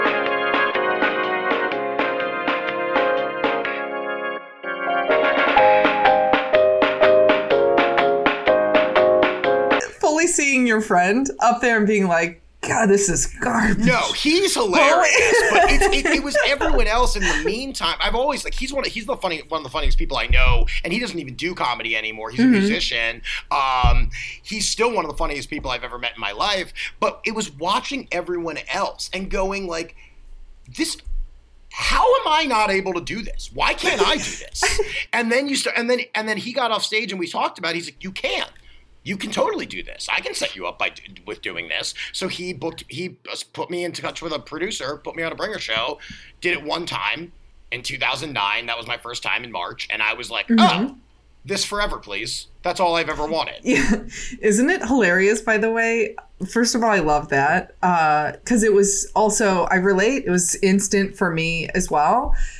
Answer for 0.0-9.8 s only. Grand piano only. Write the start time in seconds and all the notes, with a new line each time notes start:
Already playing: A#2 C#4 F4 G#4 A#4
0.75 G#2 D#4 F#4 G#4 C5
1.01 D#4 F#4 G#4 C5
1.49 D#4 F#4 G#4 A#4
1.70 C#3 C#4 F4 G#4 C5
2.96 C#4 F4 G#4 C5
3.44 C#4 F4 G#4 A#4
5.59 G#2 C4 D#4 G#4 C5
7.02 G#3 C4 D#4 G4 D#5
7.51 A#2 A#3 C#4 F4 G#4 A#4
8.46 G#2 C4 D#4 F#4 G#4 C5
8.95 C4 D#4 F#4 G#4 D#5
9.43 C#3 C4 C#4 F4 G#4 C5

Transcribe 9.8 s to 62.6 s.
Fully seeing your friend up there and being like, God, this is garbage. No, he's hilarious, but it, it, was everyone else in the meantime. I've always like he's one of he's the funny one of the funniest people I know, and he doesn't even do comedy anymore. He's a musician. Um, he's still one of the funniest people I've ever met in my life. But it was watching everyone else and going like, this. How am I not able to do this? Why can't I do this? and then you start, and then and then he got off stage and we talked about. It. He's like, you can you can totally do this. I can set you up by with doing this. So he booked. He put me in touch with a producer, put me on a bringer show. Did it one time in 2009. That was my first time in March, and I was like, oh, this forever, please. That's all I've ever wanted. Yeah. Isn't it hilarious, by the way? First of all, I love that because it was also, I relate, it was instant for me as well,